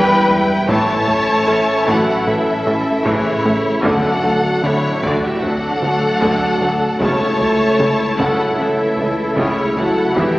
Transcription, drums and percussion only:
0, 0, Header, 1, 2, 480
1, 0, Start_track
1, 0, Tempo, 789474
1, 420, Time_signature, 4, 2, 24, 8
1, 6315, End_track
2, 0, Start_track
2, 0, Title_t, "Taiko and cinematic ensemble drums"
2, 421, Note_on_c, 9, 41, 101
2, 482, Note_off_c, 9, 41, 0
2, 660, Note_on_c, 9, 43, 47
2, 721, Note_off_c, 9, 43, 0
2, 1141, Note_on_c, 9, 41, 79
2, 1202, Note_off_c, 9, 41, 0
2, 1862, Note_on_c, 9, 41, 82
2, 1922, Note_off_c, 9, 41, 0
2, 2343, Note_on_c, 9, 41, 100
2, 2404, Note_off_c, 9, 41, 0
2, 2583, Note_on_c, 9, 43, 46
2, 2644, Note_off_c, 9, 43, 0
2, 3062, Note_on_c, 9, 41, 82
2, 3123, Note_off_c, 9, 41, 0
2, 3784, Note_on_c, 9, 41, 81
2, 3845, Note_off_c, 9, 41, 0
2, 4265, Note_on_c, 9, 41, 96
2, 4326, Note_off_c, 9, 41, 0
2, 4505, Note_on_c, 9, 43, 44
2, 4566, Note_off_c, 9, 43, 0
2, 4984, Note_on_c, 9, 41, 72
2, 5045, Note_off_c, 9, 41, 0
2, 5704, Note_on_c, 9, 41, 79
2, 5764, Note_off_c, 9, 41, 0
2, 6181, Note_on_c, 9, 41, 96
2, 6242, Note_off_c, 9, 41, 0
2, 6315, End_track
0, 0, End_of_file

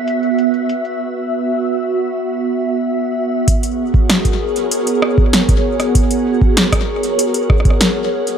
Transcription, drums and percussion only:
0, 0, Header, 1, 2, 480
1, 0, Start_track
1, 0, Key_signature, 5, "minor"
1, 0, Tempo, 618557
1, 778, Time_signature, 4, 2, 24, 8
1, 6497, End_track
2, 0, Start_track
2, 0, Title_t, "Drums"
2, 59, Note_on_c, 9, 42, 87
2, 136, Note_off_c, 9, 42, 0
2, 179, Note_on_c, 9, 42, 37
2, 256, Note_off_c, 9, 42, 0
2, 299, Note_on_c, 9, 42, 63
2, 376, Note_off_c, 9, 42, 0
2, 419, Note_on_c, 9, 42, 36
2, 496, Note_off_c, 9, 42, 0
2, 539, Note_on_c, 9, 42, 87
2, 616, Note_off_c, 9, 42, 0
2, 659, Note_on_c, 9, 42, 36
2, 736, Note_off_c, 9, 42, 0
2, 2698, Note_on_c, 9, 36, 106
2, 2699, Note_on_c, 9, 42, 82
2, 2776, Note_off_c, 9, 36, 0
2, 2776, Note_off_c, 9, 42, 0
2, 2818, Note_on_c, 9, 42, 55
2, 2896, Note_off_c, 9, 42, 0
2, 3058, Note_on_c, 9, 36, 101
2, 3136, Note_off_c, 9, 36, 0
2, 3178, Note_on_c, 9, 37, 53
2, 3178, Note_on_c, 9, 38, 110
2, 3178, Note_on_c, 9, 42, 77
2, 3256, Note_off_c, 9, 37, 0
2, 3256, Note_off_c, 9, 38, 0
2, 3256, Note_off_c, 9, 42, 0
2, 3298, Note_on_c, 9, 36, 81
2, 3298, Note_on_c, 9, 42, 55
2, 3376, Note_off_c, 9, 36, 0
2, 3376, Note_off_c, 9, 42, 0
2, 3538, Note_on_c, 9, 42, 39
2, 3616, Note_off_c, 9, 42, 0
2, 3658, Note_on_c, 9, 42, 78
2, 3736, Note_off_c, 9, 42, 0
2, 3779, Note_on_c, 9, 42, 57
2, 3856, Note_off_c, 9, 42, 0
2, 3898, Note_on_c, 9, 37, 80
2, 3976, Note_off_c, 9, 37, 0
2, 4018, Note_on_c, 9, 36, 117
2, 4096, Note_off_c, 9, 36, 0
2, 4138, Note_on_c, 9, 38, 116
2, 4138, Note_on_c, 9, 42, 84
2, 4216, Note_off_c, 9, 38, 0
2, 4216, Note_off_c, 9, 42, 0
2, 4258, Note_on_c, 9, 36, 121
2, 4258, Note_on_c, 9, 42, 55
2, 4336, Note_off_c, 9, 36, 0
2, 4336, Note_off_c, 9, 42, 0
2, 4498, Note_on_c, 9, 37, 53
2, 4498, Note_on_c, 9, 42, 38
2, 4576, Note_off_c, 9, 37, 0
2, 4576, Note_off_c, 9, 42, 0
2, 4618, Note_on_c, 9, 36, 109
2, 4618, Note_on_c, 9, 42, 83
2, 4696, Note_off_c, 9, 36, 0
2, 4696, Note_off_c, 9, 42, 0
2, 4738, Note_on_c, 9, 42, 55
2, 4816, Note_off_c, 9, 42, 0
2, 4978, Note_on_c, 9, 36, 109
2, 5056, Note_off_c, 9, 36, 0
2, 5098, Note_on_c, 9, 38, 117
2, 5098, Note_on_c, 9, 42, 81
2, 5176, Note_off_c, 9, 38, 0
2, 5176, Note_off_c, 9, 42, 0
2, 5218, Note_on_c, 9, 36, 81
2, 5219, Note_on_c, 9, 37, 76
2, 5219, Note_on_c, 9, 42, 53
2, 5296, Note_off_c, 9, 36, 0
2, 5296, Note_off_c, 9, 37, 0
2, 5296, Note_off_c, 9, 42, 0
2, 5458, Note_on_c, 9, 42, 38
2, 5536, Note_off_c, 9, 42, 0
2, 5578, Note_on_c, 9, 42, 82
2, 5656, Note_off_c, 9, 42, 0
2, 5698, Note_on_c, 9, 42, 57
2, 5776, Note_off_c, 9, 42, 0
2, 5818, Note_on_c, 9, 36, 121
2, 5818, Note_on_c, 9, 37, 51
2, 5896, Note_off_c, 9, 36, 0
2, 5896, Note_off_c, 9, 37, 0
2, 5898, Note_on_c, 9, 37, 42
2, 5938, Note_on_c, 9, 36, 122
2, 5938, Note_on_c, 9, 42, 38
2, 5976, Note_off_c, 9, 37, 0
2, 5978, Note_on_c, 9, 37, 33
2, 6016, Note_off_c, 9, 36, 0
2, 6016, Note_off_c, 9, 42, 0
2, 6056, Note_off_c, 9, 37, 0
2, 6058, Note_on_c, 9, 38, 123
2, 6058, Note_on_c, 9, 42, 86
2, 6136, Note_off_c, 9, 38, 0
2, 6136, Note_off_c, 9, 42, 0
2, 6418, Note_on_c, 9, 42, 39
2, 6496, Note_off_c, 9, 42, 0
2, 6497, End_track
0, 0, End_of_file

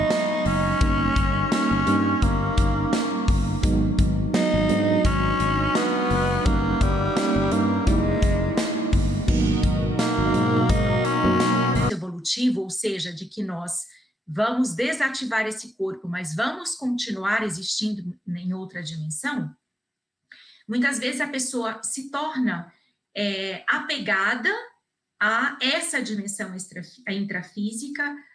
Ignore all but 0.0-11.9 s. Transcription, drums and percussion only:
0, 0, Header, 1, 2, 480
1, 0, Start_track
1, 0, Key_signature, 5, "minor"
1, 0, Tempo, 705882
1, 552, Time_signature, 4, 2, 24, 8
1, 8089, End_track
2, 0, Start_track
2, 0, Title_t, "Drums"
2, 71, Note_on_c, 9, 38, 97
2, 72, Note_on_c, 9, 42, 76
2, 139, Note_off_c, 9, 38, 0
2, 140, Note_off_c, 9, 42, 0
2, 310, Note_on_c, 9, 46, 66
2, 378, Note_off_c, 9, 46, 0
2, 550, Note_on_c, 9, 42, 94
2, 552, Note_on_c, 9, 36, 116
2, 618, Note_off_c, 9, 42, 0
2, 620, Note_off_c, 9, 36, 0
2, 791, Note_on_c, 9, 36, 88
2, 791, Note_on_c, 9, 42, 66
2, 859, Note_off_c, 9, 36, 0
2, 859, Note_off_c, 9, 42, 0
2, 1033, Note_on_c, 9, 38, 104
2, 1033, Note_on_c, 9, 42, 79
2, 1101, Note_off_c, 9, 38, 0
2, 1101, Note_off_c, 9, 42, 0
2, 1270, Note_on_c, 9, 42, 75
2, 1338, Note_off_c, 9, 42, 0
2, 1511, Note_on_c, 9, 42, 76
2, 1512, Note_on_c, 9, 36, 82
2, 1579, Note_off_c, 9, 42, 0
2, 1580, Note_off_c, 9, 36, 0
2, 1751, Note_on_c, 9, 42, 76
2, 1753, Note_on_c, 9, 36, 91
2, 1819, Note_off_c, 9, 42, 0
2, 1821, Note_off_c, 9, 36, 0
2, 1991, Note_on_c, 9, 38, 95
2, 1992, Note_on_c, 9, 42, 73
2, 2059, Note_off_c, 9, 38, 0
2, 2060, Note_off_c, 9, 42, 0
2, 2230, Note_on_c, 9, 46, 66
2, 2232, Note_on_c, 9, 36, 91
2, 2298, Note_off_c, 9, 46, 0
2, 2300, Note_off_c, 9, 36, 0
2, 2470, Note_on_c, 9, 42, 94
2, 2472, Note_on_c, 9, 36, 111
2, 2538, Note_off_c, 9, 42, 0
2, 2540, Note_off_c, 9, 36, 0
2, 2710, Note_on_c, 9, 42, 67
2, 2711, Note_on_c, 9, 36, 88
2, 2778, Note_off_c, 9, 42, 0
2, 2779, Note_off_c, 9, 36, 0
2, 2953, Note_on_c, 9, 38, 108
2, 2953, Note_on_c, 9, 42, 79
2, 3021, Note_off_c, 9, 38, 0
2, 3021, Note_off_c, 9, 42, 0
2, 3191, Note_on_c, 9, 42, 79
2, 3259, Note_off_c, 9, 42, 0
2, 3431, Note_on_c, 9, 42, 73
2, 3432, Note_on_c, 9, 36, 86
2, 3499, Note_off_c, 9, 42, 0
2, 3500, Note_off_c, 9, 36, 0
2, 3672, Note_on_c, 9, 42, 73
2, 3740, Note_off_c, 9, 42, 0
2, 3911, Note_on_c, 9, 38, 100
2, 3912, Note_on_c, 9, 42, 75
2, 3979, Note_off_c, 9, 38, 0
2, 3980, Note_off_c, 9, 42, 0
2, 4150, Note_on_c, 9, 46, 67
2, 4218, Note_off_c, 9, 46, 0
2, 4390, Note_on_c, 9, 42, 94
2, 4392, Note_on_c, 9, 36, 116
2, 4458, Note_off_c, 9, 42, 0
2, 4460, Note_off_c, 9, 36, 0
2, 4630, Note_on_c, 9, 42, 68
2, 4631, Note_on_c, 9, 36, 88
2, 4698, Note_off_c, 9, 42, 0
2, 4699, Note_off_c, 9, 36, 0
2, 4873, Note_on_c, 9, 38, 109
2, 4874, Note_on_c, 9, 42, 83
2, 4941, Note_off_c, 9, 38, 0
2, 4942, Note_off_c, 9, 42, 0
2, 5110, Note_on_c, 9, 42, 79
2, 5178, Note_off_c, 9, 42, 0
2, 5350, Note_on_c, 9, 42, 77
2, 5352, Note_on_c, 9, 36, 92
2, 5418, Note_off_c, 9, 42, 0
2, 5420, Note_off_c, 9, 36, 0
2, 5591, Note_on_c, 9, 42, 71
2, 5593, Note_on_c, 9, 36, 91
2, 5659, Note_off_c, 9, 42, 0
2, 5661, Note_off_c, 9, 36, 0
2, 5831, Note_on_c, 9, 38, 97
2, 5832, Note_on_c, 9, 42, 71
2, 5899, Note_off_c, 9, 38, 0
2, 5900, Note_off_c, 9, 42, 0
2, 6071, Note_on_c, 9, 46, 64
2, 6072, Note_on_c, 9, 36, 89
2, 6139, Note_off_c, 9, 46, 0
2, 6140, Note_off_c, 9, 36, 0
2, 6312, Note_on_c, 9, 36, 114
2, 6312, Note_on_c, 9, 49, 93
2, 6380, Note_off_c, 9, 36, 0
2, 6380, Note_off_c, 9, 49, 0
2, 6551, Note_on_c, 9, 36, 88
2, 6551, Note_on_c, 9, 42, 67
2, 6619, Note_off_c, 9, 36, 0
2, 6619, Note_off_c, 9, 42, 0
2, 6793, Note_on_c, 9, 38, 108
2, 6794, Note_on_c, 9, 42, 81
2, 6861, Note_off_c, 9, 38, 0
2, 6862, Note_off_c, 9, 42, 0
2, 7032, Note_on_c, 9, 42, 76
2, 7100, Note_off_c, 9, 42, 0
2, 7272, Note_on_c, 9, 42, 77
2, 7273, Note_on_c, 9, 36, 88
2, 7340, Note_off_c, 9, 42, 0
2, 7341, Note_off_c, 9, 36, 0
2, 7512, Note_on_c, 9, 42, 75
2, 7580, Note_off_c, 9, 42, 0
2, 7753, Note_on_c, 9, 38, 103
2, 7754, Note_on_c, 9, 42, 73
2, 7821, Note_off_c, 9, 38, 0
2, 7822, Note_off_c, 9, 42, 0
2, 7991, Note_on_c, 9, 46, 69
2, 8059, Note_off_c, 9, 46, 0
2, 8089, End_track
0, 0, End_of_file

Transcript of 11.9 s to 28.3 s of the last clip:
evolutivo, ou seja, de que nós vamos desativar esse corpo, mas vamos continuar existindo em outra dimensão, muitas vezes a pessoa se torna é, apegada a essa dimensão extra, intrafísica,